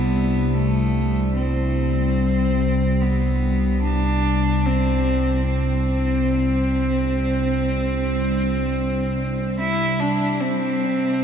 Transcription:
0.00 10.37 C2 medium
0.00 10.41 C3 medium
0.00 10.42 G3 medium
0.00 0.56 B3 medium
0.00 10.42 D4 medium
0.00 10.42 E4 medium
0.54 1.35 A3 medium
1.35 3.03 C4 medium
3.02 3.81 B3 medium
3.82 4.67 D4 medium
4.65 5.46 C4 medium
5.46 9.54 C4 medium
9.60 10.01 E4 loud
10.00 10.42 D4 loud
10.41 11.24 C3 medium
10.41 11.24 C4 medium
10.75 11.24 G3 medium
10.86 11.24 E4 medium

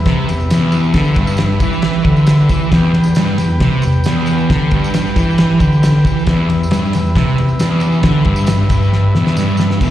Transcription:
0.00 2.68 G4 medium
0.00 2.69 B4 medium
0.00 2.69 E5 medium
0.06 0.28 C3 loud
0.06 kick medium
0.06 snare loud
0.06 ride medium
0.29 0.47 E2 medium
0.29 ride medium
0.29 tambourine medium
0.40 tambourine soft
0.50 0.95 E2 loud
0.50 snare loud
0.50 ride loud
0.50 tambourine medium
0.72 ride medium
0.72 tambourine medium
0.84 tambourine soft
0.94 1.16 D3 loud
0.94 kick medium
0.94 snare loud
0.94 ride medium
1.04 tambourine soft
1.14 1.61 G2 loud
1.14 kick loud
1.14 ride medium
1.14 tambourine soft
1.27 tambourine medium
1.37 snare loud
1.37 ride medium
1.37 tambourine medium
1.60 2.05 E3 loud
1.60 kick loud
1.60 ride medium
1.60 tambourine medium
1.73 tambourine soft
1.82 snare medium
1.82 ride medium
1.93 tambourine soft
2.05 2.49 D3 medium
2.05 kick medium
2.05 ride medium
2.17 tambourine soft
2.27 snare loud
2.27 ride medium
2.27 tambourine medium
2.40 tambourine soft
2.49 2.72 E3 medium
2.49 kick loud
2.49 ride medium
2.49 tambourine medium
2.62 tambourine soft
2.71 2.93 E2 loud
2.71 6.22 G4 medium
2.71 6.23 B4 medium
2.71 6.24 G5 medium
2.71 kick loud
2.71 snare loud
2.71 ride medium
2.94 3.12 E2 medium
2.94 ride medium
3.04 tambourine medium
3.15 3.38 G2 medium
3.15 snare loud
3.15 ride medium
3.15 tambourine loud
3.27 tambourine soft
3.38 3.57 E2 medium
3.38 ride medium
3.38 tambourine medium
3.50 tambourine soft
3.60 3.83 C3 loud
3.60 kick loud
3.60 snare loud
3.60 ride medium
3.82 4.02 E2 medium
3.82 ride medium
3.82 tambourine medium
3.92 tambourine soft
4.04 4.50 E2 loud
4.04 snare loud
4.04 ride loud
4.04 tambourine medium
4.26 ride medium
4.26 tambourine medium
4.38 tambourine soft
4.50 4.71 D3 loud
4.50 kick loud
4.50 snare loud
4.50 ride medium
4.71 5.15 G2 loud
4.71 kick loud
4.71 ride medium
4.84 tambourine medium
4.94 snare loud
4.94 ride loud
4.94 tambourine medium
5.07 tambourine soft
5.16 5.62 E3 loud
5.16 kick loud
5.16 ride medium
5.16 tambourine medium
5.30 tambourine soft
5.38 snare loud
5.38 ride medium
5.60 6.05 D3 medium
5.60 kick loud
5.60 ride medium
5.60 tambourine medium
5.73 tambourine soft
5.83 snare loud
5.83 ride medium
5.83 tambourine medium
6.05 6.27 E3 loud
6.05 kick loud
6.05 ride medium
6.05 tambourine medium
6.19 tambourine soft
6.25 6.49 E2 loud
6.25 9.77 G4 medium
6.25 9.79 B4 medium
6.25 kick loud
6.25 snare loud
6.25 ride medium
6.29 9.79 E5 medium
6.50 6.67 E2 medium
6.50 ride medium
6.63 tambourine medium
6.71 6.93 G2 loud
6.71 snare loud
6.71 ride medium
6.71 tambourine loud
6.85 tambourine soft
6.93 7.13 E2 medium
6.93 ride medium
6.93 tambourine medium
7.06 tambourine soft
7.15 7.37 C3 loud
7.15 kick loud
7.15 snare loud
7.15 ride medium
7.38 7.56 E2 medium
7.38 ride medium
7.49 tambourine soft
7.59 8.04 E2 loud
7.59 snare loud
7.59 ride loud
7.59 tambourine loud
7.80 ride medium
7.80 tambourine medium
7.92 tambourine soft
8.03 8.25 D3 loud
8.03 kick loud
8.03 snare loud
8.03 ride loud
8.25 8.68 G2 loud
8.25 kick loud
8.25 ride medium
8.36 tambourine medium
8.47 snare loud
8.47 ride loud
8.47 tambourine loud
8.69 9.14 G2 loud
8.69 kick loud
8.69 ride medium
8.69 tambourine medium
8.83 tambourine soft
8.93 snare medium
9.15 9.37 E2 medium
9.15 snare medium
9.26 snare medium
9.26 tambourine soft
9.37 9.82 G2 loud
9.37 snare medium
9.37 tambourine loud
9.49 tambourine soft
9.57 snare medium
9.57 tambourine medium
9.71 snare medium
9.80 9.90 E2 loud
9.80 9.90 B2 medium
9.80 9.90 E3 loud
9.80 9.90 G4 medium
9.80 9.90 B4 medium
9.80 kick loud
9.80 crash loud
9.85 9.90 E5 medium

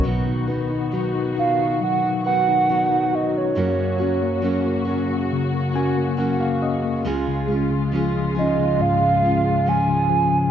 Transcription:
0.03 0.48 B2 medium
0.03 3.52 B2 medium
0.03 3.52 D#3 medium
0.03 0.48 F#3 medium
0.03 1.79 B3 soft
0.03 0.48 B3 medium
0.03 0.48 D#4 medium
0.03 3.52 F#4 soft
0.03 0.46 F#4 medium
0.27 0.69 D#4 soft
0.47 0.92 B3 soft
0.47 0.93 D#4 soft
0.47 0.92 F#4 soft
0.47 2.21 B4 soft
0.70 1.13 D#4 soft
0.92 1.36 F#3 soft
0.92 1.37 B3 soft
0.92 1.37 D#4 soft
0.92 1.35 F#4 soft
0.92 1.35 F#4 medium
1.15 1.57 D#4 soft
1.36 2.26 B3 soft
1.36 2.25 D#4 soft
1.36 2.24 F#4 soft
1.36 2.69 F#4 soft
1.36 1.79 F5 medium
1.59 2.03 D#4 soft
1.80 7.01 F#3 soft
1.80 3.52 F#3 soft
1.80 2.23 F#5 loud
2.04 2.47 D#4 soft
2.24 2.68 B3 soft
2.24 2.69 D#4 soft
2.24 2.68 F#4 soft
2.24 3.52 B4 soft
2.24 3.16 F#5 medium
2.48 2.90 D#4 soft
2.68 3.56 F#3 soft
2.68 3.56 B3 soft
2.68 3.57 D#4 soft
2.68 3.12 F#4 soft
2.68 3.57 F#4 soft
2.92 3.33 D#4 soft
3.13 3.55 F#4 soft
3.13 3.39 D#5 medium
3.34 3.55 D#4 soft
3.34 5.11 C#5 medium
3.54 3.99 F#2 medium
3.54 7.02 F#2 soft
3.54 10.51 C#3 soft
3.54 3.99 C#3 medium
3.54 4.00 F#3 medium
3.54 4.00 A#3 medium
3.54 3.99 C#4 medium
3.54 7.01 F#4 medium
3.54 3.97 F#4 medium
3.78 4.22 A#3 soft
3.98 4.41 F#3 soft
3.98 4.42 A#3 soft
3.98 4.43 C#4 soft
3.98 4.43 F#4 soft
3.98 5.71 F#4 soft
4.23 4.65 A#3 soft
4.42 4.86 F#3 medium
4.42 4.87 A#3 medium
4.42 4.86 C#4 soft
4.42 4.85 C#4 medium
4.42 4.84 F#4 medium
4.66 5.09 A#3 soft
4.85 5.75 F#3 soft
4.85 5.74 A#3 soft
4.85 5.74 C#4 soft
4.85 6.17 C#4 soft
4.85 5.72 F#4 soft
5.10 5.52 A#3 soft
5.32 7.02 C#3 soft
5.54 5.96 A#3 soft
5.73 6.16 F#3 soft
5.73 6.17 A#3 soft
5.73 6.18 C#4 soft
5.73 6.17 F#4 soft
5.73 7.02 F#4 soft
5.73 6.16 G#5 medium
5.97 6.39 A#3 soft
6.17 7.05 F#3 soft
6.17 7.06 A#3 medium
6.17 6.61 C#4 soft
6.17 7.06 C#4 soft
6.17 7.07 F#4 medium
6.17 6.39 F#5 medium
6.40 6.83 A#3 soft
6.40 6.61 F5 medium
6.62 7.04 C#4 soft
6.62 7.03 D#5 medium
6.84 7.05 A#3 soft
7.05 10.51 C#2 medium
7.05 7.49 C#3 medium
7.05 7.49 G#3 medium
7.05 10.51 G#3 medium
7.05 7.49 C#4 medium
7.05 7.48 F4 medium
7.05 10.51 F4 medium
7.05 7.47 G#4 medium
7.27 7.69 C#3 soft
7.48 9.19 G#3 soft
7.48 7.92 C#4 soft
7.48 7.93 F4 soft
7.48 7.92 G#4 soft
7.70 8.13 C#3 soft
7.92 8.35 F3 soft
7.92 8.36 G#3 medium
7.92 8.36 C#4 medium
7.92 8.35 F4 soft
7.92 8.33 G#4 medium
8.14 8.57 C#3 soft
8.35 9.65 F3 soft
8.35 9.24 C#4 soft
8.35 9.23 F4 soft
8.35 9.21 G#4 soft
8.35 8.83 D#5 medium
8.58 9.00 C#3 soft
8.80 10.51 G#2 soft
8.80 9.70 F5 loud
9.01 9.43 C#3 soft
9.22 10.51 G#3 soft
9.22 9.66 C#4 soft
9.22 9.67 F4 soft
9.22 9.67 G#4 soft
9.44 9.87 C#3 soft
9.66 10.09 F3 soft
9.66 10.51 G#3 soft
9.66 10.51 C#4 soft
9.66 10.51 F4 soft
9.66 10.51 G#4 soft
9.66 10.51 G#5 loud
9.88 10.32 C#3 soft
10.10 10.51 F3 soft
10.33 10.51 C#3 soft

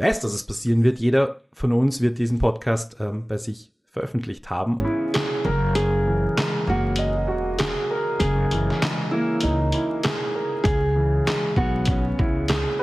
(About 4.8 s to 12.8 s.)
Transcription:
4.80 5.45 C#3 medium
4.80 5.45 E3 medium
4.80 5.45 G#3 medium
4.80 5.45 B3 loud
4.80 5.45 C#4 medium
4.80 5.12 G#4 loud
4.80 5.45 B4 medium
4.84 5.45 E4 medium
5.14 5.45 G#4 loud
5.14 snare loud
5.14 clap medium
5.14 closed hi-hat medium
5.45 6.25 F#1 loud
5.45 5.76 A#4 loud
5.75 8.20 C#3 medium
5.75 6.63 G#4 loud
5.75 closed hi-hat medium
6.07 8.50 E3 medium
6.36 8.81 G#3 medium
6.36 snare loud
6.36 clap medium
6.36 closed hi-hat medium
6.67 7.28 F#1 medium
6.67 9.12 A#3 loud
6.67 7.15 F#4 medium
6.96 9.43 D#5 medium
6.96 closed hi-hat medium
7.28 7.71 E1 medium
7.28 9.73 F#4 medium
7.59 10.02 G#4 loud
7.59 snare loud
7.59 clap medium
7.59 closed hi-hat medium
7.91 10.34 A#4 medium
8.19 8.47 F#1 loud
8.19 10.63 C#3 medium
8.19 9.08 G#4 loud
8.19 closed hi-hat medium
8.51 8.67 F#1 medium
8.51 10.66 E3 medium
8.51 closed hi-hat medium
8.70 snare soft
8.82 10.66 G#3 medium
8.82 snare loud
8.82 clap medium
8.82 closed hi-hat medium
9.11 10.66 A#3 loud
9.11 9.58 E4 medium
9.41 9.70 C#2 medium
9.41 10.66 D#4 medium
9.41 closed hi-hat medium
9.72 10.66 E4 medium
9.72 closed hi-hat medium
10.03 10.65 G#4 loud
10.03 snare loud
10.03 clap medium
10.03 closed hi-hat medium
10.35 10.66 A#4 medium
10.64 11.18 C#2 loud
10.64 12.83 C#3 medium
10.64 11.52 G#4 loud
10.64 kick loud
10.64 closed hi-hat medium
10.95 12.83 E3 medium
11.27 12.83 G#3 medium
11.27 snare loud
11.27 clap medium
11.27 closed hi-hat medium
11.56 12.10 B1 medium
11.56 12.83 B3 loud
11.56 12.03 F#4 medium
11.56 kick medium
11.85 12.83 C#4 medium
11.85 kick medium
11.85 closed hi-hat medium
12.19 12.62 C#2 medium
12.19 12.83 E4 medium
12.19 kick medium
12.48 12.83 G#4 loud
12.48 snare loud
12.48 clap medium
12.48 closed hi-hat medium
12.79 12.83 B4 medium

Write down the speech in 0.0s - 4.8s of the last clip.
weiß, dass es passieren wird, jeder von uns wird diesen Podcast ähm, bei sich veröffentlicht haben.